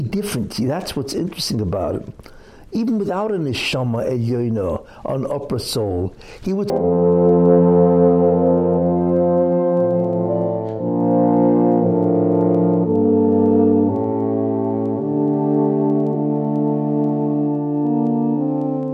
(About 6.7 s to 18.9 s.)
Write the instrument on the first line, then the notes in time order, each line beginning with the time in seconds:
french horn
Already playing: E2
6.79 F2 F3 C4 A4
8.30 A#4
8.78 F3 C4 C5
9.80 A2
10.28 D5
10.78 A#2 F3 D4 C5
11.83 A2 F3 D4 A#4
12.84 G2 A#3 D4 A4
13.87 A2 A3 C#4 G4
14.97 D3 A3 D4 G4
16.14 A3 D4 F4
17.82 A#3
18.37 C4